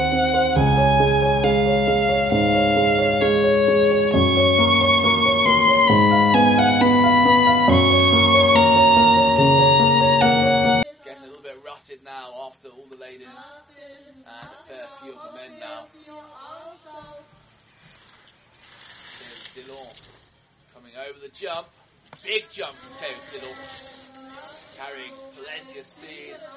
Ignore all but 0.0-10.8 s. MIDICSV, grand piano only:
0, 0, Header, 1, 2, 480
1, 0, Start_track
1, 0, Tempo, 884956
1, 303, Time_signature, 4, 2, 24, 8
1, 1742, Tempo, 927357
1, 2222, Tempo, 870827
1, 3182, Tempo, 934579
1, 3662, Tempo, 881057
1, 4142, Tempo, 836820
1, 5939, End_track
2, 0, Start_track
2, 0, Title_t, "Grand piano"
2, 0, Program_c, 0, 0
2, 0, Control_c, 0, 64, 127
2, 0, Note_on_c, 0, 39, 43
2, 0, Note_on_c, 0, 60, 36
2, 0, Note_on_c, 0, 72, 38
2, 66, Note_off_c, 0, 60, 0
2, 66, Note_on_c, 0, 60, 37
2, 138, Note_off_c, 0, 72, 0
2, 184, Note_on_c, 0, 72, 36
2, 257, Note_off_c, 0, 60, 0
2, 281, Note_off_c, 0, 39, 0
2, 303, Note_off_c, 0, 72, 0
2, 304, Note_on_c, 0, 37, 46
2, 311, Control_c, 0, 64, 0
2, 393, Control_c, 0, 64, 127
2, 419, Note_on_c, 0, 73, 41
2, 542, Note_on_c, 0, 56, 38
2, 614, Note_off_c, 0, 73, 0
2, 662, Note_on_c, 0, 73, 40
2, 735, Note_off_c, 0, 56, 0
2, 780, Note_on_c, 0, 56, 39
2, 855, Note_off_c, 0, 73, 0
2, 901, Note_on_c, 0, 73, 38
2, 973, Note_off_c, 0, 56, 0
2, 1017, Note_on_c, 0, 56, 40
2, 1092, Note_off_c, 0, 73, 0
2, 1134, Note_on_c, 0, 73, 39
2, 1210, Note_off_c, 0, 56, 0
2, 1239, Note_off_c, 0, 37, 0
2, 1257, Note_on_c, 0, 44, 37
2, 1329, Note_off_c, 0, 73, 0
2, 1378, Note_on_c, 0, 73, 39
2, 1451, Note_off_c, 0, 44, 0
2, 1499, Note_on_c, 0, 56, 39
2, 1572, Note_off_c, 0, 73, 0
2, 1619, Note_on_c, 0, 73, 39
2, 1693, Note_off_c, 0, 56, 0
2, 1746, Note_on_c, 0, 56, 41
2, 1812, Note_off_c, 0, 73, 0
2, 1859, Note_on_c, 0, 73, 42
2, 1935, Note_off_c, 0, 56, 0
2, 1984, Note_on_c, 0, 56, 42
2, 2055, Note_off_c, 0, 73, 0
2, 2104, Note_on_c, 0, 73, 41
2, 2176, Note_off_c, 0, 56, 0
2, 2222, Note_off_c, 0, 73, 0
2, 2222, Note_on_c, 0, 42, 50
2, 2232, Control_c, 0, 64, 0
2, 2321, Control_c, 0, 64, 127
2, 2349, Note_on_c, 0, 73, 42
2, 2467, Note_on_c, 0, 58, 43
2, 2540, Note_off_c, 0, 73, 0
2, 2593, Note_on_c, 0, 73, 42
2, 2659, Note_off_c, 0, 58, 0
2, 2717, Note_on_c, 0, 58, 48
2, 2781, Note_off_c, 0, 73, 0
2, 2838, Note_on_c, 0, 73, 43
2, 2902, Note_off_c, 0, 58, 0
2, 2949, Note_on_c, 0, 58, 45
2, 3021, Note_off_c, 0, 73, 0
2, 3072, Note_on_c, 0, 73, 44
2, 3137, Note_off_c, 0, 58, 0
2, 3160, Note_off_c, 0, 42, 0
2, 3187, Note_off_c, 0, 73, 0
2, 3189, Note_on_c, 0, 44, 49
2, 3192, Control_c, 0, 64, 0
2, 3271, Control_c, 0, 64, 127
2, 3300, Note_on_c, 0, 77, 45
2, 3419, Note_on_c, 0, 59, 45
2, 3494, Note_off_c, 0, 77, 0
2, 3539, Note_on_c, 0, 77, 44
2, 3614, Note_off_c, 0, 59, 0
2, 3661, Note_on_c, 0, 59, 44
2, 3735, Note_off_c, 0, 77, 0
2, 3783, Note_on_c, 0, 77, 46
2, 3858, Note_off_c, 0, 59, 0
2, 3901, Note_on_c, 0, 59, 46
2, 3976, Note_off_c, 0, 77, 0
2, 4017, Note_on_c, 0, 77, 43
2, 4092, Note_off_c, 0, 59, 0
2, 4123, Note_off_c, 0, 44, 0
2, 4133, Note_on_c, 0, 42, 57
2, 4138, Note_off_c, 0, 77, 0
2, 4151, Control_c, 0, 64, 0
2, 4262, Control_c, 0, 64, 127
2, 4263, Note_on_c, 0, 73, 52
2, 4388, Note_on_c, 0, 58, 45
2, 4459, Note_off_c, 0, 73, 0
2, 4512, Note_on_c, 0, 73, 49
2, 4581, Note_off_c, 0, 58, 0
2, 4633, Note_on_c, 0, 58, 51
2, 4702, Note_off_c, 0, 73, 0
2, 4752, Note_on_c, 0, 73, 46
2, 4821, Note_off_c, 0, 58, 0
2, 4870, Note_on_c, 0, 58, 50
2, 4939, Note_off_c, 0, 73, 0
2, 4988, Note_on_c, 0, 73, 47
2, 5056, Note_off_c, 0, 58, 0
2, 5074, Note_off_c, 0, 42, 0
2, 5107, Note_on_c, 0, 49, 47
2, 5175, Note_off_c, 0, 73, 0
2, 5229, Note_on_c, 0, 73, 50
2, 5295, Note_off_c, 0, 49, 0
2, 5346, Note_on_c, 0, 58, 47
2, 5417, Note_off_c, 0, 73, 0
2, 5467, Note_on_c, 0, 73, 49
2, 5535, Note_off_c, 0, 58, 0
2, 5590, Note_on_c, 0, 58, 49
2, 5656, Note_off_c, 0, 73, 0
2, 5711, Note_on_c, 0, 73, 50
2, 5778, Note_off_c, 0, 58, 0
2, 5833, Note_on_c, 0, 58, 50
2, 5899, Note_off_c, 0, 73, 0
2, 5939, Note_off_c, 0, 58, 0
2, 5939, End_track
0, 0, End_of_file